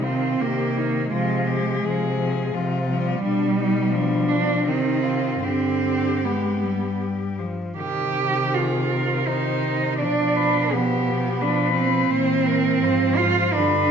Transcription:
0.00 0.31 C3 soft
0.00 0.43 C4 soft
0.00 0.43 F4 soft
0.05 0.40 D#3 soft
0.40 1.03 C3 soft
0.40 0.75 D#3 soft
0.40 1.12 A#3 medium
0.40 0.79 G4 soft
0.77 1.12 D#3 soft
0.77 1.12 D#4 soft
1.12 1.76 C3 soft
1.12 1.48 F3 soft
1.12 2.53 G#3 medium
1.12 1.49 F4 soft
1.48 1.83 F3 soft
1.48 1.86 G4 soft
1.84 2.47 C3 soft
1.84 2.19 F3 soft
1.84 2.56 G#4 medium
2.19 2.54 F3 soft
2.54 3.15 C3 soft
2.54 2.88 F3 soft
2.54 3.23 F4 medium
2.90 3.22 F3 soft
2.90 4.30 G3 medium
3.23 4.69 B2 soft
3.23 3.93 G3 soft
3.23 3.56 D4 soft
3.57 3.96 D#4 soft
3.92 4.68 F3 soft
3.92 4.69 D4 soft
4.28 4.66 D4 medium
4.67 5.43 C3 soft
4.67 5.43 D#3 soft
4.67 5.43 C4 medium
4.67 5.04 D#4 soft
5.03 5.45 F4 soft
5.44 7.53 G2 soft
5.44 6.22 D3 soft
5.44 6.26 C4 medium
5.44 7.39 G4 soft
6.25 6.65 G#3 soft
6.25 7.01 B3 soft
6.63 7.41 G3 soft
7.39 7.78 F3 soft
7.78 10.02 C3 soft
7.78 9.25 D#3 soft
7.78 8.56 G4 medium
8.54 9.28 F4 medium
8.54 8.92 G#4 soft
8.91 9.27 A#4 soft
9.26 10.04 D#3 soft
9.26 10.00 D#4 medium
9.26 9.98 C5 soft
9.99 12.11 B2 soft
9.99 10.74 F3 soft
9.99 10.74 D4 medium
9.99 10.37 D5 soft
10.36 10.74 B4 soft
10.72 11.42 F3 soft
10.72 11.43 B3 medium
10.72 11.42 G4 soft
11.41 11.74 D4 medium
11.41 12.11 B4 soft
11.45 12.11 F3 soft
11.75 13.19 C4 medium
12.10 12.84 A#2 soft
12.10 12.47 C5 medium
12.14 12.84 E3 soft
12.46 12.85 A#4 medium
12.82 13.58 G#2 medium
12.82 13.59 F3 soft
12.82 13.54 C5 medium
13.17 13.55 F4 medium
13.54 13.91 G2 soft
13.54 13.91 D3 soft
13.54 13.91 D4 medium
13.54 13.91 B4 soft

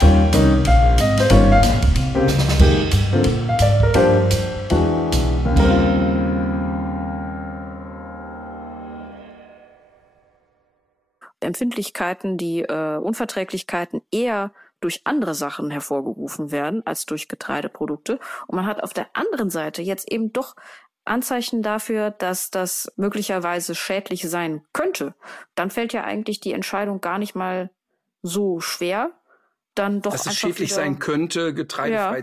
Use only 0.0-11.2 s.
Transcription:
0.00 0.33 D#2 medium
0.00 0.19 D#3 medium
0.00 0.19 G3 medium
0.00 0.19 C#4 medium
0.00 0.20 F4 medium
0.00 0.30 G5 medium
0.00 ride medium
0.33 0.65 C2 medium
0.33 0.51 D#3 medium
0.33 0.51 G3 medium
0.33 0.51 C#4 medium
0.33 0.51 D#4 medium
0.33 hi-hat pedal medium
0.33 ride medium
0.65 0.97 A#1 medium
0.65 0.97 F5 medium
0.65 ride medium
0.98 1.30 G#1 medium
0.98 1.19 D#5 medium
0.98 hi-hat pedal medium
0.98 ride medium
1.17 1.31 C5 medium
1.17 snare soft
1.17 ride soft
1.30 1.62 G1 medium
1.30 1.48 D#3 medium
1.30 1.48 G3 medium
1.30 1.48 C#4 medium
1.30 1.48 F4 medium
1.30 1.51 C#5 medium
1.30 ride medium
1.52 1.59 F5 loud
1.63 1.73 A#1 medium
1.63 snare soft
1.63 hi-hat pedal medium
1.63 ride medium
1.73 1.84 G1 soft
1.82 1.94 D#1 medium
1.82 kick medium
1.82 ride medium
1.95 2.26 C2 medium
1.95 ride medium
2.15 2.26 C#3 medium
2.15 2.26 A#3 medium
2.15 2.26 C4 medium
2.15 2.26 G4 medium
2.28 2.59 C#2 medium
2.28 snare soft
2.28 hi-hat pedal soft
2.38 snare medium
2.48 snare medium
2.59 2.91 F2 medium
2.59 2.78 D#3 medium
2.59 2.78 G#3 soft
2.59 2.78 A#3 medium
2.59 2.78 G4 medium
2.59 kick medium
2.59 crash medium
2.91 3.25 G2 medium
2.91 hi-hat pedal medium
2.91 ride medium
3.13 3.24 D3 medium
3.13 3.24 A#3 medium
3.13 3.24 C4 medium
3.13 3.25 F4 medium
3.24 3.59 A#2 medium
3.24 ride medium
3.49 3.60 F5 medium
3.59 3.94 G#2 medium
3.59 3.82 D5 medium
3.59 hi-hat pedal soft
3.59 ride medium
3.80 3.95 A#4 medium
3.80 kick soft
3.94 4.30 G2 medium
3.94 4.15 F3 medium
3.94 4.15 A#3 medium
3.94 4.15 D4 medium
3.94 4.15 G4 medium
3.94 4.68 C5 medium
3.94 ride medium
4.31 4.53 F2 medium
4.31 hi-hat pedal medium
4.31 ride medium
4.55 muted upright bass stroke soft
4.70 5.11 E2 medium
4.70 5.33 E3 medium
4.70 5.34 G#3 soft
4.70 5.34 D4 soft
4.70 5.33 F#4 medium
4.70 ride soft
5.12 5.55 B1 medium
5.12 hi-hat pedal medium
5.12 ride medium
5.45 9.01 D#2 medium
5.51 9.07 C#3 medium
5.56 9.08 D#2 medium
5.56 9.14 G3 medium
5.56 9.11 A#4 medium
5.56 kick medium
5.56 crash medium
5.64 9.20 C4 medium
5.70 9.26 F4 medium
5.85 cymbal swell soft

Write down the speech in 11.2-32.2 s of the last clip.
Empfindlichkeiten, die äh, Unverträglichkeiten eher durch andere Sachen hervorgerufen werden als durch Getreideprodukte. Und man hat auf der anderen Seite jetzt eben doch Anzeichen dafür, dass das möglicherweise schädlich sein könnte. Dann fällt ja eigentlich die Entscheidung gar nicht mal so schwer. Dann doch Dass es schädlich wieder- sein könnte, getreidefrei Ja.